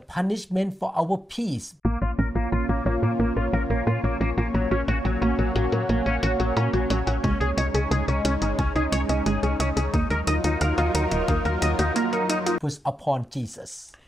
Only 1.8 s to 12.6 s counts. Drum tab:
HH |xxxxxxxxxxxxxxxx|xxxxxxxxxxxxxxxx|xxxxxxxxxxxxxxxx|xxxxxxxxxxxxxxxx|
BD |----------------|----------------|o-------o-------|o-------o-------|